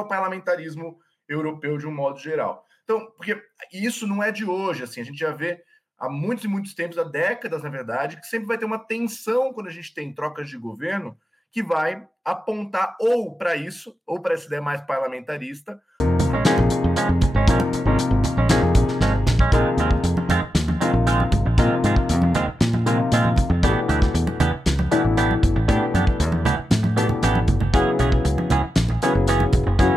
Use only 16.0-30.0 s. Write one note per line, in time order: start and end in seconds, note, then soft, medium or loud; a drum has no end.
16.00 16.33 C3 medium
16.00 16.33 F3 medium
16.00 16.33 A#3 medium
16.00 16.33 D#4 medium
16.00 16.33 A#4 medium
16.07 16.33 F2 medium
16.19 muted clean electric guitar stroke soft
16.19 closed hi-hat medium
16.19 low conga medium
16.33 16.43 A#1 medium
16.33 16.45 G#3 soft
16.33 16.46 C#4 medium
16.45 17.27 C3 medium
16.45 17.27 F3 medium
16.45 16.59 F3 medium
16.45 16.58 G#3 medium
16.45 17.27 A#3 medium
16.45 16.57 C#4 medium
16.45 17.27 D#4 medium
16.45 17.27 G#4 medium
16.45 snare loud
16.45 closed hi-hat medium
16.58 16.68 A#1 medium
16.58 muted clean electric guitar stroke soft
16.58 low conga medium
16.70 muted clean electric guitar stroke soft
16.70 closed hi-hat medium
16.84 16.94 F2 medium
16.96 17.10 F3 medium
16.96 17.10 G#3 medium
16.96 17.10 C#4 medium
16.96 closed hi-hat medium
17.09 17.19 F2 medium
17.21 muted clean electric guitar stroke soft
17.21 kick medium
17.21 closed hi-hat medium
17.21 low conga medium
17.35 17.45 G#1 medium
17.35 17.49 G#3 soft
17.35 17.48 C#4 medium
17.48 17.58 A#1 medium
17.48 17.78 C3 medium
17.48 17.78 F3 medium
17.48 17.62 F3 medium
17.48 17.61 G#3 medium
17.48 17.78 A#3 medium
17.48 17.61 C#4 loud
17.48 17.78 D#4 medium
17.48 17.78 A#4 medium
17.48 kick loud
17.48 closed hi-hat medium
17.60 muted clean electric guitar stroke soft
17.60 high conga medium
17.73 muted fingered electric bass stroke soft
17.73 muted clean electric guitar stroke soft
17.73 closed hi-hat medium
17.85 17.96 G#1 medium
17.85 18.37 C3 medium
17.85 18.37 F3 medium
17.85 18.00 G#3 soft
17.85 18.37 A#3 medium
17.85 17.99 C#4 soft
17.85 18.37 D#4 medium
17.85 18.37 A#4 medium
17.99 muted clean electric guitar stroke soft
17.99 closed hi-hat medium
18.11 18.21 G#1 medium
18.24 muted clean electric guitar stroke soft
18.24 closed hi-hat medium
18.24 low conga medium
18.37 18.57 A#1 medium
18.37 18.50 G#3 soft
18.37 18.50 C#4 medium
18.49 19.31 C3 medium
18.49 18.63 F3 medium
18.49 19.32 F3 medium
18.49 18.63 G#3 medium
18.49 19.31 A#3 medium
18.49 18.62 C#4 medium
18.49 19.32 D#4 medium
18.49 19.32 G#4 medium
18.49 snare loud
18.49 closed hi-hat medium
18.49 high conga medium
18.62 18.73 F2 medium
18.62 muted clean electric guitar stroke soft
18.75 18.85 A#1 medium
18.75 muted clean electric guitar stroke soft
18.75 kick medium
18.75 closed hi-hat medium
18.88 snare soft
19.00 19.24 G#1 medium
19.00 19.15 F3 medium
19.00 19.14 G#3 medium
19.00 19.14 C#4 medium
19.00 snare medium
19.15 muted clean electric guitar stroke soft
19.26 19.50 A#1 medium
19.26 muted clean electric guitar stroke soft
19.26 snare medium
19.26 high conga medium
19.26 low conga medium
19.39 19.53 G#3 soft
19.39 19.53 C#4 medium
19.39 kick medium
19.52 19.62 A#1 medium
19.52 20.34 C3 medium
19.52 19.68 D#3 medium
19.52 20.34 F3 medium
19.52 19.69 G#3 medium
19.52 20.34 A#3 medium
19.52 19.69 C4 medium
19.52 20.34 D#4 medium
19.52 19.69 F4 medium
19.52 20.35 G#4 medium
19.52 kick loud
19.52 closed hi-hat medium
19.77 19.98 D#2 medium
19.77 19.92 D#3 medium
19.77 19.92 G#3 medium
19.77 19.91 C4 medium
19.77 19.91 F4 medium
19.77 closed hi-hat soft
19.91 muted clean electric guitar stroke soft
19.91 kick medium
20.03 20.14 F2 medium
20.03 muted clean electric guitar stroke soft
20.03 closed hi-hat medium
20.17 muted clean electric guitar stroke soft
20.17 high conga medium
20.29 20.39 F2 medium
20.29 20.43 D#3 medium
20.29 20.42 G#3 medium
20.29 20.42 C4 medium
20.29 20.42 F4 medium
20.29 closed hi-hat medium
20.29 low conga medium
20.42 muted fingered electric bass stroke soft
20.42 muted clean electric guitar stroke soft
20.55 20.75 D#2 medium
20.55 snare loud
20.55 closed hi-hat medium
20.68 muted clean electric guitar stroke soft
20.68 high conga medium
20.81 21.43 C3 medium
20.81 20.94 D#3 soft
20.81 21.43 F3 medium
20.81 20.93 G#3 medium
20.81 21.43 A#3 medium
20.81 20.93 C4 medium
20.81 21.43 D#4 medium
20.81 21.43 F4 medium
20.81 20.93 F4 medium
20.81 closed hi-hat medium
20.93 21.24 A#1 medium
20.93 muted clean electric guitar stroke soft
21.07 21.22 D#3 medium
21.07 21.22 G#3 medium
21.07 21.23 C4 medium
21.07 21.23 F4 medium
21.07 closed hi-hat medium
21.20 high conga medium
21.32 21.43 G#1 medium
21.32 muted clean electric guitar stroke soft
21.32 kick medium
21.32 closed hi-hat soft
21.32 low conga medium
21.45 21.55 A#1 medium
21.45 muted clean electric guitar stroke soft
21.58 21.68 A#2 medium
21.58 22.40 C3 medium
21.58 21.74 D#3 medium
21.58 22.40 F3 medium
21.58 21.74 G#3 medium
21.58 22.40 A#3 medium
21.58 21.74 C4 medium
21.58 22.40 D#4 medium
21.58 22.40 F4 medium
21.58 21.74 F4 medium
21.58 kick medium
21.58 closed hi-hat medium
21.84 21.94 G#2 medium
21.84 21.97 D#3 medium
21.84 21.97 G#3 medium
21.84 21.96 C4 medium
21.84 21.96 F4 medium
21.84 closed hi-hat medium
21.96 muted fingered electric bass stroke soft
21.96 muted clean electric guitar stroke soft
21.96 kick medium
22.09 22.34 F2 medium
22.09 muted clean electric guitar stroke soft
22.09 closed hi-hat medium
22.22 muted clean electric guitar stroke soft
22.22 high conga medium
22.34 22.45 D#2 medium
22.34 22.48 D#3 medium
22.34 22.48 G#3 medium
22.34 22.47 C4 medium
22.34 22.47 F4 medium
22.34 closed hi-hat medium
22.34 low conga medium
22.48 muted fingered electric bass stroke soft
22.48 muted clean electric guitar stroke soft
22.61 23.01 A#2 medium
22.61 snare loud
22.61 closed hi-hat medium
22.73 muted clean electric guitar stroke soft
22.73 high conga medium
22.86 23.47 C3 medium
22.86 22.99 D#3 medium
22.86 23.48 F3 medium
22.86 22.99 G#3 medium
22.86 23.48 A#3 medium
22.86 22.99 C4 soft
22.86 23.48 D#4 medium
22.86 23.48 F4 medium
22.86 22.98 F4 medium
22.86 closed hi-hat medium
23.00 muted clean electric guitar stroke soft
23.12 23.32 A#2 medium
23.12 23.28 D#3 medium
23.12 23.28 G#3 medium
23.12 23.28 C4 medium
23.12 23.28 F4 medium
23.12 closed hi-hat medium
23.24 high conga medium
23.36 muted clean electric guitar stroke soft
23.36 kick medium
23.36 closed hi-hat soft
23.36 low conga medium
23.50 23.65 F2 medium
23.50 muted clean electric guitar stroke soft
23.63 23.74 A1 medium
23.63 24.45 B2 medium
23.63 24.45 E3 medium
23.63 23.79 E3 medium
23.63 24.45 A3 medium
23.63 23.79 B3 medium
23.63 24.45 D4 medium
23.63 23.79 D4 medium
23.63 24.45 G4 medium
23.63 23.79 G4 medium
23.63 kick medium
23.63 closed hi-hat medium
23.89 24.09 D2 medium
23.89 24.02 E3 medium
23.89 24.01 B3 medium
23.89 24.01 D4 medium
23.89 24.01 G4 medium
23.89 closed hi-hat medium
24.02 muted clean electric guitar stroke soft
24.02 kick medium
24.02 snare soft
24.14 24.25 E2 medium
24.14 muted clean electric guitar stroke soft
24.14 closed hi-hat medium
24.27 muted clean electric guitar stroke soft
24.27 high conga medium
24.40 24.50 E2 medium
24.40 24.53 E3 medium
24.40 24.53 B3 medium
24.40 24.53 D4 medium
24.40 24.52 G4 medium
24.40 closed hi-hat medium
24.40 low conga medium
24.53 muted fingered electric bass stroke soft
24.53 muted clean electric guitar stroke soft
24.66 24.86 C#2 medium
24.66 snare medium
24.66 closed hi-hat medium
24.79 muted clean electric guitar stroke soft
24.79 high conga medium
24.91 25.53 B2 medium
24.91 25.04 E3 medium
24.91 25.53 E3 medium
24.91 25.53 A3 medium
24.91 25.04 B3 medium
24.91 25.53 D4 medium
24.91 25.04 D4 medium
24.91 25.53 E4 medium
24.91 25.03 G4 medium
24.91 closed hi-hat medium
25.04 25.35 A1 medium
25.04 muted clean electric guitar stroke soft
25.17 25.33 E3 medium
25.17 25.33 B3 medium
25.17 25.33 D4 medium
25.17 25.33 G4 medium
25.17 closed hi-hat medium
25.31 high conga medium
25.43 25.53 G1 medium
25.43 muted clean electric guitar stroke soft
25.43 kick medium
25.43 closed hi-hat soft
25.43 low conga medium
25.56 25.66 A1 medium
25.56 muted clean electric guitar stroke soft
25.68 25.79 A2 medium
25.68 26.50 B2 medium
25.68 26.50 E3 medium
25.68 25.84 E3 medium
25.68 26.50 A3 medium
25.68 25.84 B3 medium
25.68 26.50 D4 medium
25.68 25.84 D4 medium
25.68 26.50 G4 medium
25.68 25.84 G4 medium
25.68 kick medium
25.68 closed hi-hat medium
25.94 26.04 F#2 medium
25.94 26.07 E3 soft
25.94 26.06 B3 medium
25.94 26.06 D4 medium
25.94 26.06 G4 medium
25.94 closed hi-hat soft
25.94 high conga medium
26.07 muted clean electric guitar stroke soft
26.07 muted fingered electric bass stroke soft
26.07 kick medium
26.20 26.45 E2 medium
26.20 muted clean electric guitar stroke soft
26.20 closed hi-hat medium
26.32 muted clean electric guitar stroke soft
26.32 high conga medium
26.45 26.56 D2 medium
26.45 26.58 E3 medium
26.45 26.57 B3 medium
26.45 26.57 D4 medium
26.45 26.57 G4 medium
26.45 closed hi-hat medium
26.45 low conga medium
26.58 muted clean electric guitar stroke soft
26.58 muted fingered electric bass stroke soft
26.71 27.12 A2 medium
26.71 snare medium
26.71 closed hi-hat medium
26.71 high conga medium
26.83 muted clean electric guitar stroke soft
26.83 high conga medium
26.96 27.58 B2 medium
26.96 27.10 E3 soft
26.96 27.58 E3 medium
26.96 27.58 A3 medium
26.96 27.09 B3 medium
26.96 27.58 D4 medium
26.96 27.09 D4 medium
26.96 27.58 G4 medium
26.96 27.08 G4 medium
26.96 closed hi-hat medium
27.09 muted clean electric guitar stroke soft
27.09 low conga medium
27.23 27.46 A1 medium
27.23 27.38 E3 medium
27.23 27.39 B3 medium
27.23 27.39 D4 medium
27.23 27.39 G4 medium
27.23 closed hi-hat medium
27.23 high conga soft
27.35 high conga medium
27.48 27.74 G1 medium
27.48 muted clean electric guitar stroke soft
27.48 kick medium
27.48 closed hi-hat soft
27.48 low conga medium
27.60 muted clean electric guitar stroke soft
27.60 low conga medium
27.73 27.84 F#1 medium
27.73 28.55 C#3 medium
27.73 27.89 E3 medium
27.73 28.55 F#3 medium
27.73 28.55 B3 medium
27.73 27.89 B3 medium
27.73 27.90 C#4 medium
27.73 28.55 E4 medium
27.73 28.55 G#4 medium
27.73 27.90 G#4 medium
27.73 kick loud
27.73 closed hi-hat medium
27.99 28.19 B1 medium
27.99 28.12 E3 medium
27.99 28.12 B3 medium
27.99 28.12 C#4 medium
27.99 28.11 G#4 medium
27.99 closed hi-hat soft
28.12 muted clean electric guitar stroke soft
28.12 kick medium
28.25 28.35 C#2 medium
28.25 muted clean electric guitar stroke soft
28.25 closed hi-hat medium
28.38 muted clean electric guitar stroke soft
28.38 high conga medium
28.50 28.61 C#2 medium
28.50 28.64 E3 medium
28.50 28.63 B3 medium
28.50 28.63 C#4 medium
28.50 28.63 G#4 medium
28.50 closed hi-hat medium
28.50 low conga medium
28.64 muted clean electric guitar stroke soft
28.76 28.96 A#1 medium
28.76 snare loud
28.76 closed hi-hat medium
28.89 muted clean electric guitar stroke soft
28.89 high conga medium
29.02 29.63 C#3 medium
29.02 29.15 E3 medium
29.02 29.63 F#3 medium
29.02 29.64 B3 medium
29.02 29.15 B3 medium
29.02 29.14 C#4 medium
29.02 29.64 E4 medium
29.02 29.64 G#4 medium
29.02 29.14 G#4 medium
29.02 closed hi-hat medium
29.15 29.45 F#1 medium
29.15 muted clean electric guitar stroke soft
29.27 29.43 E3 medium
29.27 29.44 B3 medium
29.27 29.44 C#4 medium
29.27 29.44 G#4 medium
29.27 closed hi-hat medium
29.40 high conga medium
29.53 29.63 E1 medium
29.53 muted clean electric guitar stroke soft
29.53 kick medium
29.53 closed hi-hat soft
29.53 low conga medium
29.66 29.76 F#1 medium
29.66 muted clean electric guitar stroke soft
29.79 29.89 F#2 medium
29.79 29.96 C#3 medium
29.79 29.94 E3 medium
29.79 29.96 F#3 medium
29.79 29.95 B3 medium
29.79 29.96 B3 medium
29.79 29.95 C#4 medium
29.79 29.96 E4 medium
29.79 29.96 F#4 medium
29.79 29.95 G#4 medium
29.79 kick loud
29.79 closed hi-hat medium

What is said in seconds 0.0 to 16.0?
o parlamentarismo europeu de um modo geral. Então, porque isso não é de hoje, assim, a gente já vê há muitos e muitos tempos, há décadas, na verdade, que sempre vai ter uma tensão quando a gente tem trocas de governo que vai apontar ou para isso, ou para essa ideia mais parlamentarista,